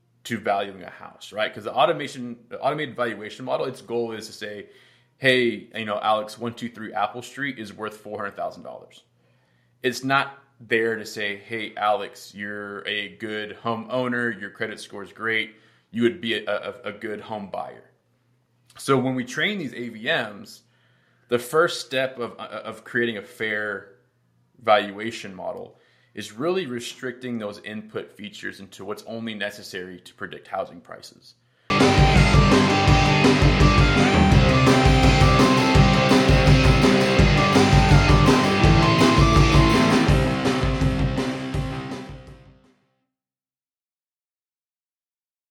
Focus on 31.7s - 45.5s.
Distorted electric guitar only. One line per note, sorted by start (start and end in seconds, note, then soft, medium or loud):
31.70 31.80 D3 medium
31.70 31.82 G3 medium
31.79 32.00 G2 medium
31.79 31.97 D3 medium
31.79 31.96 G3 medium
31.97 32.13 G2 medium
31.97 32.15 D3 medium
31.97 32.17 G3 medium
32.14 32.35 G2 medium
32.14 32.33 D3 medium
32.14 32.33 G3 loud
32.34 32.49 G2 medium
32.34 32.52 D3 medium
32.34 32.53 G3 medium
32.50 32.86 G2 medium
32.50 32.71 D3 medium
32.50 32.68 G3 loud
32.68 32.88 D3 medium
32.68 32.90 G3 medium
32.87 33.22 G2 medium
32.87 33.08 D3 loud
32.87 33.05 G3 loud
33.05 33.25 D3 medium
33.05 33.27 G3 medium
33.23 33.44 G2 medium
33.23 33.43 D3 medium
33.23 33.42 G3 medium
33.42 33.60 G2 medium
33.42 33.61 D3 medium
33.42 33.63 G3 medium
33.61 33.79 G2 medium
33.61 33.78 D3 medium
33.61 33.77 G3 medium
33.78 33.94 G2 medium
33.78 33.97 D3 medium
33.78 33.98 G3 loud
33.96 34.30 G2 medium
33.96 34.16 D3 medium
33.96 34.13 G3 medium
34.13 34.32 D3 medium
34.13 34.33 G3 medium
34.31 34.67 C3 loud
34.31 34.53 G3 loud
34.31 34.49 C4 loud
34.50 34.69 G3 medium
34.50 34.71 C4 medium
34.67 34.88 C3 medium
34.67 34.86 G3 medium
34.67 34.84 C4 medium
34.84 35.06 G3 medium
34.84 35.07 C4 medium
34.89 35.03 C3 medium
35.04 35.23 C3 medium
35.04 35.23 G3 medium
35.08 35.20 C4 medium
35.21 35.39 C3 medium
35.21 35.42 G3 medium
35.21 35.42 C4 medium
35.40 35.74 C3 medium
35.40 35.61 G3 medium
35.40 35.57 C4 medium
35.58 35.77 G3 medium
35.58 35.78 C4 medium
35.75 36.11 C3 loud
35.75 35.98 G3 loud
35.75 35.93 C4 loud
35.94 36.14 G3 medium
35.94 36.14 C4 medium
36.13 36.31 C3 medium
36.13 36.30 G3 medium
36.13 36.28 C4 medium
36.29 36.44 C3 medium
36.29 36.46 G3 medium
36.29 36.48 C4 loud
36.45 36.67 C3 medium
36.45 36.65 G3 medium
36.45 36.63 C4 medium
36.65 36.82 C3 medium
36.65 36.83 G3 medium
36.65 36.85 C4 medium
36.83 37.17 C3 medium
36.83 37.02 G3 medium
36.83 36.99 C4 medium
37.00 37.19 G3 medium
37.00 37.17 C4 medium
37.17 37.52 G2 loud
37.17 37.38 D3 loud
37.17 37.35 G3 loud
37.36 37.54 D3 medium
37.36 37.55 G3 medium
37.53 37.73 G2 medium
37.53 37.72 D3 medium
37.53 37.69 G3 medium
37.71 37.87 G2 medium
37.71 37.89 D3 medium
37.71 37.90 G3 loud
37.88 38.09 G2 medium
37.88 38.07 D3 medium
37.88 38.06 G3 medium
38.07 38.24 G2 medium
38.07 38.25 D3 medium
38.07 38.26 G3 medium
38.25 38.60 G2 medium
38.25 38.45 D3 medium
38.25 38.41 G3 medium
38.43 38.62 D3 medium
38.43 38.61 G3 medium
38.60 38.97 A2 loud
38.60 38.82 E3 loud
38.60 38.78 A3 loud
38.79 38.99 E3 medium
38.79 39.00 A3 medium
38.98 39.18 A2 medium
38.98 39.16 E3 medium
38.98 39.14 A3 medium
39.15 39.32 A2 medium
39.15 39.34 E3 medium
39.15 39.36 A3 medium
39.33 39.56 A2 medium
39.33 39.54 E3 medium
39.33 39.52 A3 medium
39.53 39.72 E3 medium
39.53 39.74 A3 medium
39.57 39.70 A2 medium
39.72 40.07 A2 medium
39.72 39.91 E3 medium
39.72 39.88 A3 medium
39.89 40.07 E3 medium
39.89 40.07 A3 medium
40.08 40.25 C3 loud
40.08 40.26 G3 loud
40.08 40.27 C4 loud
40.26 40.44 C3 medium
40.26 40.45 G3 medium
40.26 40.45 C4 loud
40.45 40.61 C3 medium
40.45 40.62 G3 medium
40.45 40.64 C4 medium
40.62 40.80 C3 medium
40.62 40.81 G3 medium
40.62 40.81 C4 medium
40.80 40.99 C3 loud
40.80 40.99 G3 loud
40.80 41.00 C4 medium
40.99 41.16 C3 medium
40.99 41.17 G3 medium
40.99 41.18 C4 medium
41.17 41.34 C3 medium
41.17 41.35 G3 medium
41.17 41.35 C4 medium
41.34 41.53 C3 medium
41.34 41.54 G3 medium
41.34 41.54 C4 medium
41.54 41.70 C3 loud
41.54 41.71 G3 loud
41.54 41.72 C4 loud
41.72 41.89 C3 medium
41.72 41.89 G3 medium
41.72 41.90 C4 medium
41.90 42.06 C3 medium
41.90 42.07 G3 medium
41.90 42.08 C4 medium
42.07 42.26 C3 medium
42.07 42.27 G3 medium
42.07 42.27 C4 medium
42.28 42.45 C3 medium
42.28 42.46 G3 medium
42.28 42.46 C4 medium
42.46 42.63 C3 medium
42.46 42.64 G3 medium
42.46 42.64 C4 medium
42.64 42.80 C3 medium
42.64 42.82 G3 medium
42.64 42.83 C4 medium
42.82 42.99 C3 medium
42.82 42.99 G3 medium
42.82 43.00 C4 medium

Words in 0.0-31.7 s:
to valuing a house, right? Because the automation, the automated valuation model, its goal is to say, hey, you know, Alex, one two three Apple Street is worth four hundred thousand dollars. It's not there to say, hey, Alex, you're a good home owner, your credit score is great, you would be a, a, a good home buyer. So when we train these AVMs, the first step of of creating a fair valuation model is really restricting those input features into what's only necessary to predict housing prices.